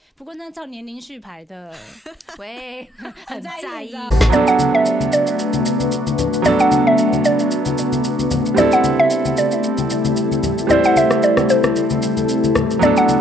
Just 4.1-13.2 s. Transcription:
4.10 4.27 G3 medium
4.10 4.28 A3 medium
4.10 4.28 C4 medium
4.10 4.29 E4 medium
4.10 4.29 G4 medium
4.10 4.30 A4 medium
4.10 4.29 C5 medium
4.10 4.30 F#5 medium
4.10 4.29 A5 loud
4.21 4.31 A1 loud
4.21 snare medium
4.21 shaker medium
4.30 6.40 F#3 medium
4.30 8.53 A3 medium
4.30 6.41 B3 medium
4.30 8.53 B3 medium
4.30 8.53 D4 medium
4.30 6.41 D4 medium
4.30 8.53 F#4 medium
4.30 8.53 B4 medium
4.30 4.48 D5 loud
4.30 low conga medium
4.30 shaker medium
4.36 6.42 A4 medium
4.47 4.75 F#5 loud
4.47 shaker soft
4.59 high conga medium
4.59 shaker medium
4.75 5.14 E5 loud
4.86 shaker medium
5.00 high conga medium
5.00 shaker soft
5.12 5.62 D5 medium
5.12 shaker medium
5.27 shaker medium
5.39 shaker medium
5.53 high conga medium
5.53 shaker medium
5.66 shaker medium
5.80 high conga medium
5.80 shaker soft
5.92 shaker medium
6.07 high conga medium
6.07 shaker medium
6.19 high conga medium
6.19 low conga medium
6.19 shaker medium
6.34 shaker medium
6.42 8.52 F#3 medium
6.42 8.53 B3 medium
6.42 8.54 D4 medium
6.42 6.52 D5 loud
6.42 low conga medium
6.42 shaker medium
6.48 8.55 A4 medium
6.60 6.87 F#5 loud
6.60 shaker soft
6.71 high conga medium
6.71 shaker medium
6.87 7.26 E5 medium
6.98 shaker medium
7.13 high conga medium
7.13 shaker medium
7.25 7.74 D5 medium
7.25 shaker medium
7.39 shaker soft
7.51 shaker medium
7.66 high conga medium
7.66 shaker medium
7.78 shaker loud
7.92 high conga medium
7.92 shaker medium
8.04 shaker medium
8.19 high conga medium
8.19 shaker soft
8.31 high conga medium
8.31 low conga medium
8.31 shaker medium
8.46 shaker medium
8.55 10.64 G3 medium
8.55 12.78 G3 medium
8.55 13.20 A3 medium
8.55 10.65 C4 medium
8.55 12.78 C4 medium
8.55 12.78 E4 medium
8.55 10.66 E4 medium
8.55 13.20 A4 medium
8.55 8.73 D5 loud
8.55 low conga medium
8.55 shaker medium
8.60 10.67 A4 medium
8.72 8.85 F#5 loud
8.72 shaker soft
8.84 high conga medium
8.84 shaker medium
8.99 9.39 E5 loud
9.10 shaker medium
9.25 high conga medium
9.25 shaker soft
9.37 9.87 D5 medium
9.37 shaker medium
9.51 shaker medium
9.64 shaker medium
9.78 high conga medium
9.78 shaker medium
9.90 shaker medium
10.05 high conga medium
10.05 shaker medium
10.17 shaker medium
10.31 high conga medium
10.31 shaker medium
10.43 high conga medium
10.43 low conga medium
10.43 shaker medium
10.58 shaker medium
10.67 12.77 G3 medium
10.67 12.78 C4 medium
10.67 12.79 E4 medium
10.67 10.85 D5 loud
10.67 low conga medium
10.67 shaker medium
10.73 12.80 C5 medium
10.84 10.97 F#5 loud
10.84 shaker soft
10.96 11.22 E5 loud
10.96 high conga medium
10.96 shaker medium
11.11 cross-stick medium
11.11 shaker medium
11.23 11.51 D5 loud
11.23 shaker medium
11.37 cross-stick medium
11.37 high conga medium
11.37 shaker soft
11.50 12.52 C5 medium
11.50 shaker medium
11.63 cross-stick medium
11.63 high conga medium
11.63 shaker soft
11.76 shaker medium
11.90 high conga medium
11.90 shaker medium
12.03 shaker loud
12.17 high conga medium
12.17 shaker medium
12.29 shaker medium
12.44 high conga medium
12.44 shaker medium
12.56 cross-stick medium
12.56 high conga medium
12.56 low conga medium
12.56 shaker medium
12.71 shaker medium
12.79 13.20 F#3 medium
12.79 13.20 B3 medium
12.79 13.20 D4 medium
12.79 12.89 D5 loud
12.79 low conga medium
12.79 shaker medium
12.85 13.20 A4 medium
12.97 13.20 F#5 loud
12.97 shaker soft
13.08 high conga medium
13.08 shaker medium

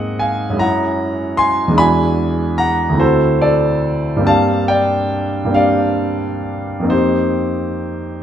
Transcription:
0.00 0.52 G#2 soft
0.00 0.53 A#3 soft
0.00 0.55 C4 soft
0.00 0.56 D#4 soft
0.00 0.57 G#4 soft
0.00 0.18 D#5 medium
0.00 0.22 F#5 medium
0.19 0.58 F5 medium
0.19 0.60 G#5 medium
0.50 1.71 F#2 soft
0.50 1.69 G#3 soft
0.54 1.73 C#4 soft
0.54 1.73 E4 soft
0.59 1.75 G#4 soft
0.59 1.36 F#5 medium
0.59 1.39 A#5 medium
1.37 1.77 G#5 medium
1.37 1.79 C6 medium
1.68 2.91 E2 medium
1.68 2.92 G#3 soft
1.72 2.93 D4 soft
1.72 2.95 E4 soft
1.78 2.96 F#4 soft
1.78 2.56 G#5 medium
1.78 2.59 B5 loud
2.58 2.98 F#5 medium
2.58 3.00 A#5 medium
2.90 4.17 D2 soft
2.90 4.18 A3 soft
2.95 4.20 C4 soft
2.95 4.21 E4 soft
2.99 4.22 F#4 soft
2.99 3.39 A4 medium
2.99 3.42 C5 medium
3.41 4.23 A4 medium
3.41 4.27 D5 medium
4.17 5.43 G2 medium
4.17 5.45 A#3 soft
4.21 5.47 C4 soft
4.21 5.50 D4 soft
4.26 5.51 G4 soft
4.26 4.67 F5 medium
4.26 4.70 A5 medium
4.68 5.52 D5 medium
4.68 5.55 G5 medium
5.45 6.82 G2 soft
5.45 6.81 A#3 soft
5.49 6.83 C4 soft
5.49 6.86 D4 soft
5.54 6.87 G4 soft
5.54 6.88 D5 medium
5.54 6.91 F5 medium
6.80 8.23 F2 soft
6.80 8.23 A#3 soft
6.84 8.23 C4 soft
6.84 8.23 D#4 soft
6.90 8.23 G4 medium
6.90 8.23 C5 medium

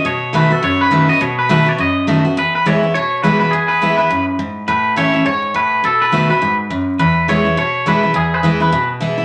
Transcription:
0.05 0.60 B2 medium
0.05 0.35 C#5 medium
0.33 0.50 D#3 medium
0.33 0.50 A3 medium
0.33 0.50 B3 medium
0.33 0.49 F#4 loud
0.33 0.52 B4 loud
0.50 0.63 B3 medium
0.50 0.62 F#4 medium
0.50 0.64 A4 medium
0.63 1.18 F#2 loud
0.63 0.81 C#5 loud
0.81 1.07 B4 medium
0.91 1.08 D#3 medium
0.91 1.08 A3 medium
0.91 1.08 B3 medium
0.91 1.07 F#4 medium
1.08 1.21 B3 soft
1.08 1.20 F#4 medium
1.08 1.21 D#5 medium
1.21 1.76 B2 medium
1.21 1.38 C#5 medium
1.39 1.49 B4 medium
1.49 1.66 D#3 medium
1.49 1.66 A3 medium
1.49 1.66 B3 medium
1.49 1.65 F#4 loud
1.49 1.69 B4 medium
1.66 1.78 B3 medium
1.66 1.78 F#4 medium
1.66 1.80 C#5 loud
1.78 2.34 F#2 medium
1.78 2.06 D#5 medium
2.07 2.24 D#3 medium
2.07 2.24 A3 loud
2.07 2.24 B3 medium
2.07 2.23 F#4 loud
2.25 2.36 B3 soft
2.25 2.36 F#4 medium
2.37 2.92 E2 medium
2.37 2.54 B4 medium
2.55 2.67 B4 loud
2.66 2.82 E3 medium
2.66 2.82 G#3 medium
2.66 2.82 B3 medium
2.66 2.82 E4 medium
2.66 2.93 C#5 loud
2.83 2.95 B3 soft
2.83 2.94 E4 medium
2.94 3.50 B2 medium
2.94 3.21 C#5 loud
3.23 3.40 E3 medium
3.23 3.40 G#3 medium
3.23 3.40 B3 medium
3.23 3.40 E4 medium
3.23 3.38 B4 medium
3.40 3.53 B3 soft
3.40 3.52 E4 medium
3.40 3.52 B4 medium
3.51 4.08 E2 medium
3.51 3.69 G#4 medium
3.68 3.96 B4 medium
3.82 3.98 E3 medium
3.82 3.98 G#3 medium
3.82 3.98 B3 medium
3.82 3.97 E4 medium
3.97 4.10 B3 soft
3.97 4.09 E4 medium
3.97 4.25 B4 medium
4.10 4.38 F#2 medium
4.39 4.67 G#2 medium
4.68 5.23 A2 medium
4.68 4.97 B4 medium
4.96 5.13 E3 medium
4.96 5.14 A3 medium
4.96 5.14 C#4 medium
4.96 5.12 E4 medium
4.96 5.25 C#5 loud
5.13 5.26 C#4 medium
5.13 5.25 E4 medium
5.26 5.53 G#2 medium
5.26 5.55 C#5 loud
5.54 5.82 A2 medium
5.54 5.85 B4 medium
5.84 6.39 B2 medium
5.84 6.02 A4 medium
6.02 6.29 B4 medium
6.12 6.29 D#3 medium
6.12 6.29 A3 medium
6.12 6.29 B3 medium
6.12 6.29 F#4 medium
6.30 6.42 B3 medium
6.30 6.41 F#4 medium
6.30 6.57 B4 medium
6.42 6.69 G#2 medium
6.70 6.98 F#2 medium
6.99 7.55 E2 medium
6.99 7.29 B4 medium
7.28 7.45 E3 medium
7.28 7.45 G#3 medium
7.28 7.45 B3 loud
7.28 7.43 E4 medium
7.28 7.57 C#5 loud
7.45 7.57 B3 medium
7.45 7.56 E4 medium
7.57 8.13 B2 medium
7.57 7.88 C#5 loud
7.86 8.02 E3 medium
7.86 8.03 G#3 medium
7.86 8.03 B3 medium
7.86 8.02 E4 medium
7.86 8.17 B4 medium
8.03 8.15 B3 soft
8.03 8.14 E4 medium
8.14 8.70 E2 medium
8.14 8.34 G#4 medium
8.34 8.61 B4 loud
8.43 8.60 E3 medium
8.43 8.60 G#3 medium
8.43 8.61 B3 medium
8.43 8.59 E4 loud
8.60 8.72 B3 medium
8.60 8.72 E4 medium
8.60 8.88 B4 medium
8.72 9.25 B2 medium
9.00 9.17 E3 medium
9.00 9.18 G#3 medium
9.00 9.18 B3 medium
9.00 9.16 E4 medium
9.18 9.25 B3 medium
9.18 9.25 E4 medium

